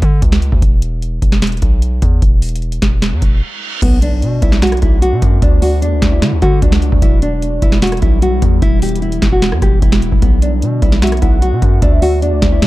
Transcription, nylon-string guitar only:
3.82 B3
4.02 D4
4.42 E4
4.62 F#4
4.82 E4
5.02 F#4
5.42 D4
5.62 F#4
5.82 D4
6.12 E4
6.42 F#4
6.62 D4
7.02 E4
7.22 D4
7.62 E4
7.82 F#4
8.02 E4
8.22 F#4
8.62 E4
8.82 G4
9.02 E4
9.32 F#4
9.62 G4
9.82 E4
10.22 B3
10.42 D4
10.82 E4
11.02 F#4
11.22 E4
11.42 F#4
11.82 D4
12.02 F#4
12.22 D4
12.52 E4

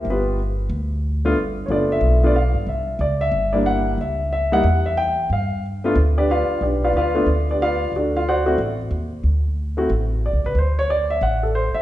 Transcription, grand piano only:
0.10 B3 F4 G4 B4
1.25 A3 B3 D4 F4
1.66 A3 B3 C#5
1.70 D4 F4 D5
1.92 E5
2.23 A3 B3 D4 F4 D5
2.36 F5
2.69 E5
3.01 D5
3.21 E5
3.53 G3 A#3 D4 E4 D5
3.66 F#5
4.01 E5
4.33 E5
4.52 G3 A#3 D#4 E4 F#5
4.86 E5
4.97 G5
5.33 F5
5.84 A3 B3 D4 F4
6.18 D4 G4 B4 D5
6.31 F4 B4 D5 F5
6.62 D4 G4 B4 D5
6.84 F4 B4 D5 F5
6.97 F4 B4 D5 F5
7.14 A3 B3 D4 F4
7.51 D4 G4 B4 D5
7.62 F4 B4 D5 F5
7.96 D4 F#4 A4 D5
8.17 F4 F5
8.29 F#4 C5 D5 F#5
8.46 A3 C4 E4 F#4
9.77 A3 C4 E4 F#4
10.26 D5
10.46 B4
10.59 C5
10.79 C#5
10.90 D5
11.10 E5
11.23 F#5
11.43 A4
11.55 C5
11.74 E5

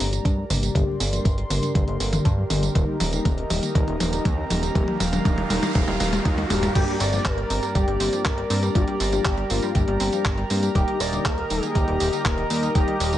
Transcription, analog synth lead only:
6.75 G4
7.00 D5
7.25 A#4
7.75 G4
8.25 A#4
8.75 G4
9.25 G4
9.50 F4
9.75 G4
10.75 G4
11.00 D5
11.25 A#4
11.62 G#4
11.75 G4
12.25 A#4
12.75 G4

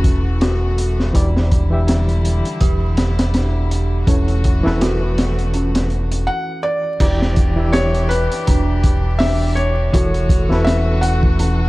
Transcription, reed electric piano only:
Already playing: E3 E4 A4 B4 C#5
1.13 E3 E4 G4 D5
1.70 E3 E4 G4 E5
4.07 E3 E4 A4 C#5
4.63 E3 E4 A4
4.67 B4
7.00 E3 E4 G4 D5
7.56 E3 E4 G4 E5
9.93 E3 E4 A4 C#5
10.49 E3 E4 A4 B4

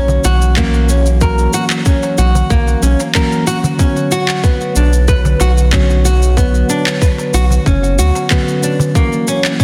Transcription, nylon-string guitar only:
Already playing: C#4
0.25 F#4
0.57 A#3
0.89 C#4
1.22 A#4
1.54 F#4
1.86 C#4
2.18 F#4
2.50 A#3
2.82 C#4
3.15 A#4
3.47 F#4
3.79 C#4
4.12 F#4
4.44 B3
4.76 D4
5.08 B4
5.41 F#4
5.73 C#4
6.05 F#4
6.37 B3
6.69 D4
7.02 B4
7.34 F#4
7.66 C#4
7.99 F#4
8.31 B3
8.63 D4
8.95 A#3
9.28 C#4
9.60 C#4

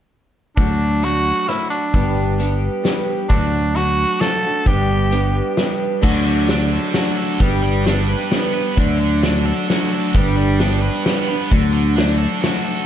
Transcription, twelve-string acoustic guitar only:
0.58 D3 F#3 A3 D4 F#4
1.03 F#3 A3 D4 F#4
1.50 F#3 A3 D4 F#4
1.95 G2 D3 G3 B3 D4 G4
2.38 G3 B3 D4 G4
2.83 G3 B3 D4 G4
3.29 D3 F#3 A3 D4 F#4
3.74 F#3 A3 D4 F#4
4.20 F#3 A3 D4 F#4
4.43 A3 D4 F#4
4.65 G2 D3 G3 B3 D4 G4
5.10 G3 B3 D4 G4
5.57 G3 B3 D4 G4
6.01 D3 F#3 A3 D4 F#4
6.48 F#3 A3 D4 F#4
6.94 F#3 A3 D4 F#4
7.39 G2 D3 G3 B3 D4 G4
7.86 G3 B3 D4 G4
8.30 G3 B3 D4 G4
8.76 D3 F#3 A3 D4 F#4
9.23 F#3 A3 D4 F#4
9.69 F#3 A3 D4 F#4
10.15 G2 D3 G3 B3 D4 G4
10.60 G3 B3 D4 G4
11.07 G3 B3 D4 G4
11.28 G3 B3 D4 G4
11.51 D3 F#3 A3 D4 F#4
11.96 F#3 A3 D4 F#4
12.42 F#3 A3 D4 F#4

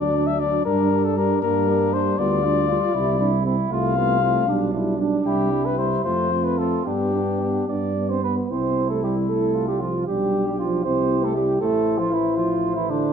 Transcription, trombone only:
Already playing: D4
0.66 D4
1.42 A#3
2.18 B3
2.44 D4
2.70 F4
2.95 E4
3.20 D4
3.45 C4
3.70 A3
3.96 B3
4.21 C4
4.47 D4
4.73 E4
4.99 D4
6.05 C4
6.87 B3
7.69 D4
8.10 C4
8.24 B3
8.51 C4
8.91 A3
9.04 G3
9.29 A3
9.69 G3
9.83 F3
10.09 G3
10.48 G3
10.61 F3
10.86 C4
11.25 A3
11.37 G3
11.61 A3
11.99 F3
12.12 E3
12.37 F3
12.77 E3
12.90 D3

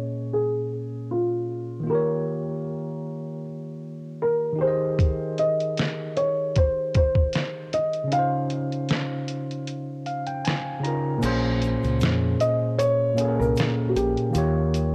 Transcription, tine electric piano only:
Already playing: A#2 A#3 C#4 G#4 C#5
1.80 D#3 A#3
1.87 F4 G4
1.95 C#5
4.53 D#3 D#4
4.59 G4 G#4
4.65 A#4 D#5
8.04 C#3 C#4
8.11 D#4 F4
8.19 C5
10.06 F5
10.27 G5
10.45 G#5
10.80 C#3 C#4 D#4 A#5
10.85 F4 A#4
11.18 A#2 A#3 C#4
11.24 G#4 C5
13.14 A#2 A#3 C#4
13.20 G#4 A4
13.28 A#4
14.31 D#3 A#3 F4
14.37 G4 C#5

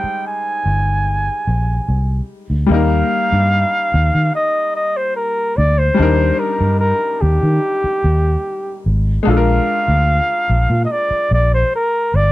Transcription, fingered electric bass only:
0.04 muted fingered electric bass stroke
0.66 G1
1.47 A#1
1.89 C2
2.50 D2
2.70 D#2
3.32 G2
3.94 D#2
4.15 D#3
5.58 D2
5.99 D#2
6.61 G2
7.22 D#2
7.43 D#3
7.84 muted fingered electric bass stroke
8.04 D#2
8.86 G#1
9.27 A#1
9.88 D2
10.50 A#1
10.70 A#2
11.11 muted fingered electric bass stroke
11.31 A#1
12.14 G1

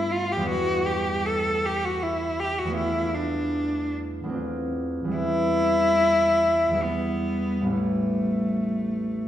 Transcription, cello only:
Already playing: E4
0.11 F4
0.32 G4
0.49 F#4
0.86 G4
1.26 A4
1.66 G4
1.85 F#4
2.02 E4
2.40 G4
2.58 F#4
2.76 E4
3.15 D4
5.16 E4
6.84 B3
7.73 A3

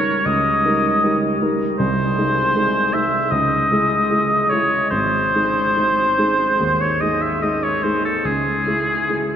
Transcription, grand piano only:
Already playing: C#2 G3 D#4 A#4
0.26 C#2
0.65 G3 D#4 A#4
1.03 G3 D#4 A#4
1.42 G3 D#4 A#4
1.79 C2
2.17 G#3 D#4 G#4
2.56 G#3 D#4 G#4
2.94 G#3 D#4 G#4
3.31 C#2
3.71 G#3 E4 G#4
4.10 G#3 E4 G#4
4.51 G#3 E4 G#4
4.92 G#1
5.34 G#3 D#4 G#4
5.76 G#3 D#4 G#4
6.18 G#3 D#4 G#4
6.60 D#2
7.02 G#3 D#4 G#4
7.42 G#3 D#4 G#4
7.83 G#3 D#4 G#4
8.25 C#2
8.66 G#3 E4 G#4
9.09 G#3 E4 G#4

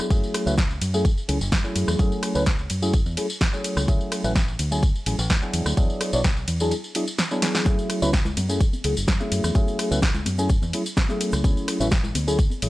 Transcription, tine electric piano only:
0.11 F#3 A3 C#4 E4 G#4
0.46 F#3 A3 C#4 E4 B4
0.93 F#3 A3 C#4 E4 G#4
1.28 F#3 A3 C#4 E4 G#4
1.64 F#3 A3 C#4 E4 G#4
1.99 F#3 A3 C#4 E4 G#4
2.35 F#3 A3 C#4 E4 B4
2.82 F#3 A3 C#4 E4 G#4
3.17 F#3 A3 C#4 E4 G#4
3.53 F#3 A3 C#4 E4 G#4
3.88 F#3 A3 C#4 E4 G#4
4.24 F#3 A3 C#4 E4 B4
4.71 F#3 A3 C#4 E4 G#4
5.06 F#3 A3 C#4 E4 G#4
5.42 F#3 B3 D4 E4 G#4
5.77 F#3 B3 D4 E4 G#4
6.13 F#3 B3 D4 E4 C#5
6.60 F#3 B3 D4 E4 G#4
6.95 F#3 B3 D4 E4 G#4
7.31 F#3 B3 D4 E4 G#4
7.66 F#3 A3 C#4 E4 G#4
8.02 F#3 A3 C#4 E4 B4
8.49 F#3 A3 C#4 E4 G#4
8.84 F#3 A3 C#4 E4 G#4
9.20 F#3 A3 C#4 E4 G#4
9.55 F#3 A3 C#4 E4 G#4
9.91 F#3 A3 C#4 E4 B4
10.38 F#3 A3 C#4 E4 G#4
10.73 F#3 A3 C#4 E4 G#4
11.09 F#3 A3 C#4 E4 G#4
11.44 F#3 A3 C#4 E4 G#4
11.80 F#3 A3 C#4 E4 B4
12.27 F#3 A3 C#4 E4 G#4
12.62 F#3 A3 C#4 E4 G#4

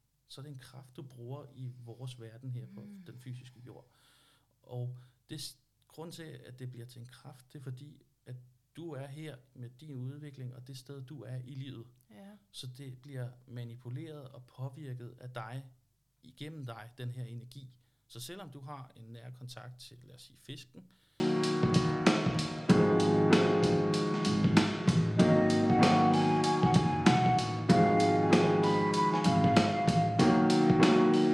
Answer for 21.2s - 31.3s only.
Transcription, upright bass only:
22.70 G#1
24.26 G#1
24.88 A1
25.19 G#1
26.76 F#1
27.07 B1
27.38 A1
27.70 G#1
29.25 G#1
29.88 A1

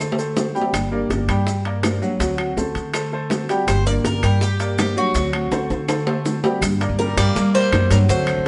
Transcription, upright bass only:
Already playing: D3
0.73 G1
1.10 G1
1.28 G2
2.19 D2
2.57 D2
2.75 D3
3.67 G1
4.04 G1
4.23 G2
5.15 D2
5.51 D2
5.70 D3
6.61 G2
6.89 G2
7.17 G2
7.35 G3
7.72 F#2
7.90 G2
8.09 D2
8.37 D2

